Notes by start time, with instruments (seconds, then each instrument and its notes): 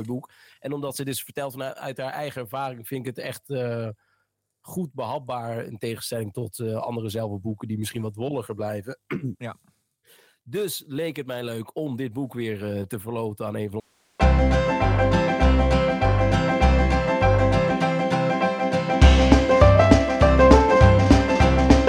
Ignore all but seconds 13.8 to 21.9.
14.20 upright bass C2, steel-string acoustic guitar C3 E3 G3 C4 E4 C5, honky-tonk piano C5 E5 G5
14.37 steel-string acoustic guitar C4 E4 C5, honky-tonk piano C5 E5 G5
14.42 steel-string acoustic guitar G3
14.50 steel-string acoustic guitar C3 E3 G3 C4 E4 C5, honky-tonk piano C5 E5 G5
14.68 steel-string acoustic guitar C4 E4 C5, honky-tonk piano C5 E5 A5, muted upright bass stroke
14.72 steel-string acoustic guitar G3
14.80 upright bass G1, steel-string acoustic guitar G3 C4, honky-tonk piano C5 E5 G5
14.84 steel-string acoustic guitar E4 C5
14.98 steel-string acoustic guitar C4 E4 C5, honky-tonk piano C5 E5 G5
15.02 steel-string acoustic guitar G3
15.11 steel-string acoustic guitar C3 E3 G3 C4 E4 C5, honky-tonk piano C5 E5 A5
15.27 steel-string acoustic guitar C4 E4 C5, honky-tonk piano C5 E5 G5, muted upright bass stroke
15.32 steel-string acoustic guitar G3
15.39 upright bass C2, steel-string acoustic guitar C3 E3 G3 C4 E4 C5, honky-tonk piano C5 E5 G5
15.58 steel-string acoustic guitar G3 C4 E4 C5, honky-tonk piano C5 E5 G5
15.70 steel-string acoustic guitar C3 E3 G3 C4 E4 C5, honky-tonk piano C5 E5 G5
15.87 steel-string acoustic guitar E4, honky-tonk piano C5 E5 G5, muted upright bass stroke
15.92 steel-string acoustic guitar G3 C4
16.01 upright bass G1, steel-string acoustic guitar G3 C4 E4, honky-tonk piano C5 E5 G5
16.05 steel-string acoustic guitar C5
16.18 steel-string acoustic guitar C4 E4 C5, honky-tonk piano C5 E5 G5
16.23 steel-string acoustic guitar G3
16.30 steel-string acoustic guitar C3 E3 G3 C4 E4, honky-tonk piano C5 E5 G5
16.34 steel-string acoustic guitar C5
16.47 steel-string acoustic guitar C4 E4 C5, honky-tonk piano C5 E5 G5, muted upright bass stroke
16.52 steel-string acoustic guitar G3
16.60 upright bass C2, steel-string acoustic guitar C3 E3 G3 C4 E4 C5, honky-tonk piano C5 E5 G5
16.77 steel-string acoustic guitar C4 E4 C5, honky-tonk piano C5 E5 G5
16.82 steel-string acoustic guitar G3
16.90 steel-string acoustic guitar C3 E3 G3 C4 E4 C5, honky-tonk piano C5 E5 G5
17.07 steel-string acoustic guitar C4 E4 C5, honky-tonk piano C5 E5 A5, muted upright bass stroke
17.11 steel-string acoustic guitar G3
17.21 upright bass G1, steel-string acoustic guitar G3 C4 E4 C5, honky-tonk piano C5 E5 G5
17.38 steel-string acoustic guitar G3 C4 E4 C5, honky-tonk piano C5 E5 G5
17.51 steel-string acoustic guitar C3 E3 G3 C4 E4 C5, honky-tonk piano C5 E5 G5
17.68 steel-string acoustic guitar G3 C4 E4 C5, honky-tonk piano C5 E5 G5, muted upright bass stroke
17.80 steel-string acoustic guitar C3 E3 G3 C4 E4 C5, honky-tonk piano C5 E5 G5
17.99 steel-string acoustic guitar G3 C4 E4 C5, honky-tonk piano C5 E5 G5
18.10 steel-string acoustic guitar C3 E3 G3 C4 E4 C5, honky-tonk piano C5 E5 G5
18.29 steel-string acoustic guitar G3 C4 E4 C5, honky-tonk piano C5 E5 G5
18.40 steel-string acoustic guitar G3 C4, honky-tonk piano C5 E5 G5
18.44 steel-string acoustic guitar E4 C5
18.58 steel-string acoustic guitar C4 E4 C5, honky-tonk piano C5 E5 G5
18.63 steel-string acoustic guitar G3
18.71 steel-string acoustic guitar C3 E3 G3 C4 E4 C5, honky-tonk piano C5 E5 G5
18.88 steel-string acoustic guitar C4 E4 C5, honky-tonk piano C5 E5 G5
18.93 steel-string acoustic guitar G3
19.01 upright bass C2, steel-string acoustic guitar C3 E3 G3 C4 E4 C5, honky-tonk piano C5 E5 G5, kick, snare, crash
19.18 steel-string acoustic guitar C4 E4 C5, honky-tonk piano C5 E5 G5, snare
19.22 steel-string acoustic guitar G3
19.31 steel-string acoustic guitar G3 C4 E4 C5, honky-tonk piano C5 E5 G5, kick, snare, hi-hat pedal
19.48 steel-string acoustic guitar G3 C4 E4 C5, honky-tonk piano C5 E5 G5, upright piano C5, muted upright bass stroke, snare
19.56 snare
19.60 upright bass G2, steel-string acoustic guitar C3 E3 G3 C4 E4 C5, honky-tonk piano C5 E5 G5, upright piano D5, kick, snare
19.75 steel-string acoustic guitar E4 C5, honky-tonk piano C5, upright piano D#5
19.79 steel-string acoustic guitar G3 C4, honky-tonk piano E5 G5, upright piano E5, snare
19.90 steel-string acoustic guitar G3 C4 E4 C5, honky-tonk piano C5 E5 G5, kick, snare, hi-hat pedal
20.07 steel-string acoustic guitar G3 C4 E4 C5, honky-tonk piano C5 E5 G5, muted upright bass stroke, snare
20.20 upright bass C2, steel-string acoustic guitar C3 E3 G3 C4 E4 C5, honky-tonk piano C5 E5 G5, upright piano D5, kick, snare
20.37 steel-string acoustic guitar G3 C4 E4 C5, honky-tonk piano C5 E5 G5, upright piano C5, snare
20.50 steel-string acoustic guitar G3 C4 E4 C5, upright piano A4, honky-tonk piano C5 E5 G5, kick, snare, hi-hat pedal
20.68 steel-string acoustic guitar G3 C4 E4 C5, honky-tonk piano C5 E5 G5, upright piano C5, muted upright bass stroke, snare
20.75 snare
20.80 upright bass G2, steel-string acoustic guitar C3 E3 G3 C4 E4 C5, honky-tonk piano C5 E5 G5, kick, snare
20.98 steel-string acoustic guitar C4 E4 C5, honky-tonk piano C5 E5 G5, snare
21.02 steel-string acoustic guitar G3, snare
21.10 steel-string acoustic guitar G3 C4 E4 C5, honky-tonk piano C5 E5 G5, kick, snare, hi-hat pedal
21.27 steel-string acoustic guitar G3 C4 E4 C5, honky-tonk piano C5 E5 A5, muted upright bass stroke, snare
21.34 snare
21.39 upright bass C2, steel-string acoustic guitar C3 E3 G3 C4 E4, honky-tonk piano C5 E5 G5, kick, snare
21.43 steel-string acoustic guitar C5
21.56 steel-string acoustic guitar C4 E4 C5, honky-tonk piano C5 E5 G5, snare
21.61 steel-string acoustic guitar G3
21.69 steel-string acoustic guitar G3 C4, honky-tonk piano C5 E5 G5, kick, snare, hi-hat pedal
21.73 steel-string acoustic guitar E4 C5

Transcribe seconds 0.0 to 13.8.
boek. En omdat ze dus vertelt vanuit uit haar eigen ervaring, vind ik het echt goed behapbaar. In tegenstelling tot andere zelfboeken die misschien wat wolliger blijven. Ja. Dus leek het mij leuk om dit boek weer eh, te verloten aan een van